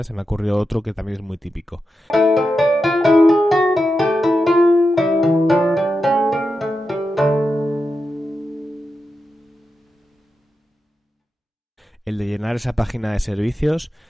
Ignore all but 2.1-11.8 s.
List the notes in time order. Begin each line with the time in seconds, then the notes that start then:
2.13 A3 E4
2.36 C4
2.58 D4
2.84 F4
3.04 G#3 E4
3.29 G#4
3.52 F#4
3.77 E4
3.99 A3 G4
4.24 E4
4.47 F4
4.98 G3 E4
5.23 E3
5.49 F3 D4
5.77 G3
6.03 A3 C#4
6.32 A#3
6.61 A3
6.89 G3
7.17 D3 A3 D4